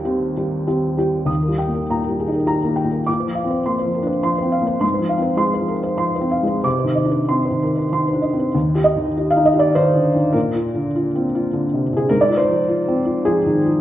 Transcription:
0.00 1.24 D#2 medium
0.00 0.37 G3 soft
0.00 0.05 G4 soft
0.00 0.66 A#4 medium
0.05 0.32 C4 soft
0.05 0.32 G4 soft
0.37 0.64 G3 soft
0.37 0.64 G4 soft
0.67 0.95 C4 soft
0.67 0.95 G4 soft
0.97 1.25 G3 soft
0.97 1.26 G4 soft
1.26 3.02 D#2 soft
1.26 1.52 D#6 soft
1.42 1.67 A#4 soft
1.48 1.81 G3 soft
1.58 1.83 G5 soft
1.68 2.00 A#3 soft
1.74 1.98 A#4 soft
1.90 2.21 A#2 soft
1.90 2.14 A#5 soft
2.04 2.28 A#4 soft
2.09 2.40 G3 soft
2.20 2.34 G#4 soft
2.28 2.60 D#4 soft
2.34 2.58 A#4 soft
2.46 2.79 G3 soft
2.46 2.72 A#5 soft
2.62 2.98 A#3 soft
2.62 2.87 A#4 soft
2.76 3.01 G5 soft
2.84 3.05 A#2 soft
2.90 3.07 A#4 soft
3.07 4.78 A#2 soft
3.07 3.31 D6 soft
3.20 3.45 C5 soft
3.27 3.58 F3 soft
3.35 3.59 F5 soft
3.44 3.77 C4 soft
3.50 3.74 C5 soft
3.66 3.97 A#3 soft
3.66 3.89 C6 soft
3.79 4.03 C5 soft
3.85 4.16 F3 soft
3.94 4.09 A#4 soft
4.02 4.35 D4 soft
4.07 4.32 C5 soft
4.23 4.55 F3 soft
4.23 4.47 C6 soft
4.38 4.62 C5 soft
4.42 4.74 C4 soft
4.52 4.76 F5 soft
4.61 4.82 A#3 soft
4.67 4.82 C5 soft
4.81 6.60 G#2 medium
4.81 5.05 C6 medium
4.94 5.19 C5 soft
4.99 5.32 F3 soft
5.09 5.34 F5 soft
5.18 5.51 C4 soft
5.22 5.48 C5 soft
5.37 5.71 G#3 soft
5.37 5.63 C6 medium
5.54 5.79 C5 soft
5.59 5.93 F3 soft
5.68 5.85 A#4 soft
5.83 6.10 C5 soft
5.97 6.33 F3 soft
5.97 6.25 C6 medium
6.16 6.42 C5 soft
6.21 6.55 C4 soft
6.31 6.57 F5 soft
6.43 6.64 G#3 soft
6.43 6.64 C5 soft
6.64 8.49 C3 medium
6.64 6.90 D6 soft
6.79 7.06 C5 soft
6.84 7.19 D#3 soft
6.95 7.22 D#5 soft
7.05 7.40 D4 soft
7.11 7.38 C5 soft
7.29 7.63 C4 soft
7.29 7.54 C6 soft
7.45 7.70 C5 soft
7.51 7.84 D#3 soft
7.62 7.77 A#4 soft
7.77 8.02 C5 soft
7.92 8.25 D#3 soft
7.92 8.17 C6 soft
8.08 8.33 C5 soft
8.13 8.46 D4 soft
8.22 8.47 D#5 soft
8.33 8.54 C4 soft
8.39 8.54 C5 soft
8.54 10.30 D#2 medium
8.75 9.07 G4 soft
8.84 9.29 D#5 medium
8.96 9.27 D#3 soft
9.17 9.48 G4 soft
9.31 9.45 F5 medium
9.36 9.67 D#4 soft
9.45 9.60 D#5 medium
9.53 9.86 G4 soft
9.59 9.74 D5 medium
9.75 10.07 D#3 soft
9.75 10.35 C5 medium
9.94 10.14 D3 soft
10.15 10.34 D#3 soft
10.33 12.05 A#2 medium
10.33 11.94 A#4 medium
10.55 10.86 F4 soft
10.75 11.06 D3 soft
10.96 11.26 F4 soft
11.15 11.45 C4 soft
11.35 11.65 F4 soft
11.53 11.83 D3 soft
11.74 11.92 C3 soft
11.93 12.11 D3 soft
11.93 12.10 G#4 medium
12.09 13.80 G#2 medium
12.09 12.24 A#4 medium
12.21 12.37 D5 medium
12.28 12.60 F4 soft
12.37 13.26 C5 medium
12.48 12.80 F3 soft
12.68 13.00 F4 soft
12.88 13.20 C4 soft
13.05 13.38 F4 soft
13.25 13.58 F3 soft
13.25 13.80 G#4 medium
13.46 13.66 D#3 soft
13.66 13.80 F3 soft

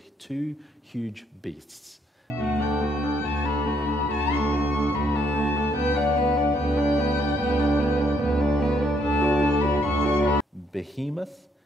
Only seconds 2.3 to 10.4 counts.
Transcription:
2.30 2.42 E5 soft
2.38 3.15 D2 soft
2.38 2.62 A3 soft
2.38 2.61 F#4 soft
2.38 2.63 F#5 medium
2.60 2.82 D4 soft
2.60 2.85 A4 soft
2.60 3.26 G5 medium
2.81 3.05 A3 soft
2.81 3.05 F#4 soft
3.03 3.22 D4 soft
3.03 3.23 A4 soft
3.23 4.00 D2 soft
3.23 3.46 A3 soft
3.23 3.47 F#4 soft
3.23 3.47 A5 medium
3.44 3.68 D4 soft
3.44 3.69 A4 soft
3.44 4.12 B5 medium
3.66 3.88 A3 soft
3.66 3.91 F#4 soft
3.86 4.08 D4 soft
3.86 4.09 A4 soft
4.09 4.84 D2 medium
4.09 4.33 A3 soft
4.09 4.33 F#4 soft
4.09 4.34 A5 medium
4.31 4.54 D4 soft
4.31 4.55 A4 soft
4.31 4.96 C#6 medium
4.52 4.75 A3 soft
4.52 4.76 F#4 soft
4.74 4.94 D4 soft
4.74 4.95 A4 soft
4.93 5.66 D2 soft
4.93 5.16 A3 soft
4.93 5.17 F#4 soft
4.93 5.17 B5 medium
5.14 5.36 D4 soft
5.14 5.39 A4 soft
5.14 5.76 A5 medium
5.34 5.57 A3 soft
5.34 5.58 F#4 soft
5.55 5.73 D4 soft
5.55 5.75 A4 soft
5.74 6.48 D2 soft
5.74 5.95 B3 soft
5.74 5.98 B4 soft
5.74 5.98 G5 medium
5.94 6.17 D4 soft
5.94 6.19 D5 soft
5.94 6.57 F#5 medium
6.15 6.38 B3 soft
6.15 6.39 B4 soft
6.36 6.55 D4 soft
6.36 6.58 D5 soft
6.56 7.30 D2 medium
6.56 6.78 B3 soft
6.56 6.79 B4 soft
6.56 8.18 G5 medium
6.77 7.00 D4 soft
6.77 7.02 D5 soft
6.98 7.20 B3 soft
6.98 7.21 B4 soft
7.19 7.38 D4 soft
7.19 7.39 D5 soft
7.39 8.11 D2 medium
7.39 7.60 B3 soft
7.39 7.62 B4 soft
7.59 7.81 D4 soft
7.59 7.81 D5 soft
7.79 8.02 B3 soft
7.79 8.02 B4 soft
8.00 8.19 D4 soft
8.00 8.21 D5 soft
8.19 8.92 D2 medium
8.19 8.41 B3 soft
8.19 8.43 B4 soft
8.40 8.62 D4 soft
8.40 8.64 D5 soft
8.60 8.82 B3 soft
8.60 8.83 B4 soft
8.80 9.00 D4 soft
8.80 9.02 D5 soft
9.00 9.74 D2 medium
9.00 9.22 D4 medium
9.00 9.26 A4 soft
9.00 9.62 A5 medium
9.21 9.43 F#4 soft
9.21 9.45 D5 soft
9.42 9.65 D4 soft
9.42 9.65 A4 soft
9.61 9.84 F#4 soft
9.61 9.84 D5 soft
9.61 9.84 B5 medium
9.82 10.41 D2 medium
9.82 10.06 D4 soft
9.82 10.08 A4 soft
9.82 10.24 C#6 medium
10.04 10.27 F#4 soft
10.04 10.29 D5 soft
10.25 10.41 D4 soft
10.25 10.41 A4 medium
10.25 10.41 B5 medium

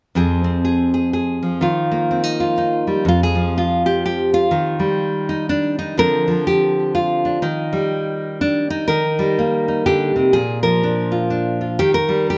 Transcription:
0.15 1.61 F2 medium
0.15 1.42 F3 soft
0.15 0.43 C4 medium
0.15 0.63 G#4 medium
0.44 1.58 C4 soft
0.65 0.93 G#4 medium
0.94 1.12 G#4 medium
1.13 1.59 G#4 medium
1.43 2.87 F3 soft
1.61 3.04 D#3 medium
1.61 2.39 F4 medium
1.92 3.07 A#3 soft
2.11 2.23 C4 medium
2.23 2.56 D#4 soft
2.40 3.07 F4 medium
2.58 3.04 D#4 medium
2.87 3.04 G3 medium
3.05 4.51 F2 medium
3.05 3.22 F4 medium
3.23 3.56 G#4 medium
3.35 4.79 F3 medium
3.58 3.86 F4 medium
3.86 4.04 G4 medium
4.06 4.33 G4 medium
4.34 5.79 F4 medium
4.51 5.95 D#3 medium
4.79 5.95 G3 medium
5.29 5.49 D#4 medium
5.49 5.78 D4 medium
5.79 5.98 D#4 medium
5.97 7.41 D3 medium
5.97 6.26 F3 soft
5.97 7.42 C4 soft
5.97 7.24 D4 soft
5.97 6.47 A#4 loud
6.28 7.44 F3 medium
6.47 6.94 G4 medium
6.95 7.43 F4 medium
7.25 7.42 D4 soft
7.42 8.86 D#3 medium
7.42 8.40 D#4 medium
7.73 8.87 G3 medium
8.41 8.70 D4 medium
8.70 9.38 D#4 medium
8.88 9.85 D#3 medium
8.88 9.85 A#4 loud
9.19 10.32 G3 medium
9.39 10.83 A#3 soft
9.68 10.33 D#4 soft
9.86 10.15 D3 medium
9.86 10.33 G4 medium
10.16 10.35 C3 medium
10.33 11.77 A#2 medium
10.33 10.62 G#4 medium
10.63 11.79 F3 medium
10.63 11.60 A#4 medium
10.83 11.29 D4 soft
11.12 11.60 F4 soft
11.30 11.77 D4 soft
11.61 11.77 F4 soft
11.79 12.37 D#3 medium
11.79 11.94 G4 loud
11.94 12.28 A#4 loud
12.09 12.37 G3 medium
12.30 12.37 G4 medium

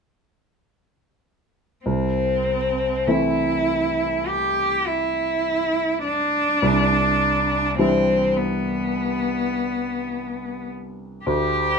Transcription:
1.86 3.03 C2 soft
1.86 3.09 C4 soft
3.07 6.59 E3 soft
3.07 6.59 A3 soft
3.07 6.59 C4 soft
3.07 4.29 E4 soft
3.07 6.59 E4 soft
4.27 4.88 G4 medium
4.87 6.04 E4 soft
6.05 7.75 D4 medium
6.62 7.75 C2 soft
7.78 11.22 E3 soft
7.78 11.22 G3 soft
7.78 8.39 C4 medium
7.78 11.22 D4 soft
7.78 11.22 E4 soft
8.37 10.69 B3 medium
11.25 11.78 D2 soft
11.25 11.78 G4 medium

